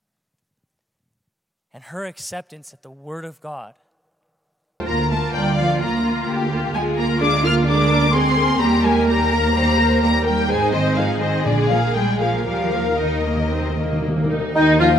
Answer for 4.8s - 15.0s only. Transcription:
4.87 D2 A#3 F4 A#4 A#5
5.11 A3 A#3 F4 A5
5.34 D2 G3 D5 G5
5.58 F3 A#3 F4 F5
5.81 D2 A#3 F4 A#5
6.06 A#3 F4
6.28 D2 G4
6.52 A#3 F4
6.74 D2 G#3 F4 G#4 G#5
6.98 A#3 A#4 A#5
7.21 G#3 D4 G#4 D6
7.45 A#3 F4 A#4 F6
7.68 G#3 D4 G#4 A#4 D6
7.91 A#3 A#4
8.14 G#3 C4 G#4 C6
8.38 A#3 A#4
8.61 D#2 G3 A#3 G4 A#5
8.85 G#3 A#3 A#4 G#5
9.08 G3 A#3 G4 A#4 A#5
9.32 A#3 A#4
9.55 G3 G4 C5
9.79 A#3 A#4
10.03 G3 A#3 G4 A#4 A#5
10.26 G3 A#3 A#4 G5
10.49 G#1 G#3 D#4 G#4 C5 G#5
10.72 D#3 C4 C5 D#5
10.96 F3 D#4 G#4 F5
11.21 D#3 C4 C5 D#5
11.45 A#1 A#2 D3 G#3 G#4 D5
11.69 F3 A#3 A#4 F5
11.94 G3 G#3 G#4 G5
12.20 F3 A#3 A#4 F5
12.46 D#2 D#3 F3 G3 G4 A#4 F5
12.56 D#3
12.64 D#3
12.72 D#3 A#3 A#4
12.80 D#3
12.88 D#3
12.99 D#3 D#4 D#5
13.04 D#3
13.13 D#3
13.20 D#3
13.26 D#3 A#3
13.36 D#3
13.44 D#3
13.52 D#3 C4
13.61 D#3
13.69 D#3
13.77 D#3 A#3
13.85 D#3
13.93 D#3
14.01 D#3
14.08 D#3
14.16 D#3
14.24 D#3
14.30 D#3 D#4
14.40 D#3
14.55 D#2 D#3 D#4 D#5 G5
14.79 F3 F4 F5

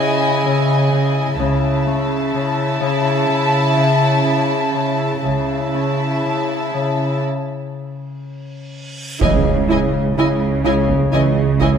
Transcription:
Already playing: C#3 C#4 E4 D#5 G#5
0.00 C#3
0.46 C#3
0.92 C#3
1.38 C#2 C#3 E4 E5 A5
1.86 C#4
2.34 C#3
2.80 C#3
3.28 C#3
3.77 C#3
4.24 C#3
4.74 C#3
5.23 C#2 C#3 E4 E5 A5, reverse cymbal
5.74 C#4
6.25 C#3
6.74 C#3
9.21 C#2 C#3 E3 E4 D#5 G#5, taiko, impact
9.69 C#3 E4 D#5 G#5
10.16 C#2 C#3 E4 D#5 G#5
10.64 C#3 E4 D#5 G#5
10.88 taiko
11.11 C#2 C#3 E3 C#4 E4 D#5 G#5
11.60 C#3 E4 D#5 G#5, taiko

